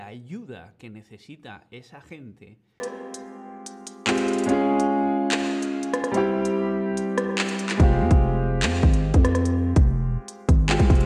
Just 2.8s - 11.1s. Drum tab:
HH |x-----x---------x---x-----x-xxxx|x-----x---------x-----x---x-x-x-|x-----x---------x---x-----x-x-x-|x-----x---------x-----x---x-x-x-|
CP |------------------------x-------|----------------x---------------|------------------------x-----x-|----------------x---------------|
SD |--------------------------------|----------------------------r-r-|--------------------r-----------|----------------------------r-r-|
BD |--------------------------------|--------------------------------|--------------------------------|o-----o-------------o-----o-----|

HH |x-----x---------x---x-----x-xxx-|
CP |------------------------x-------|
SD |--------------------------------|
BD |------o-------------o-----o-o---|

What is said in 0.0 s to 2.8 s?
ayuda que necesita esa gente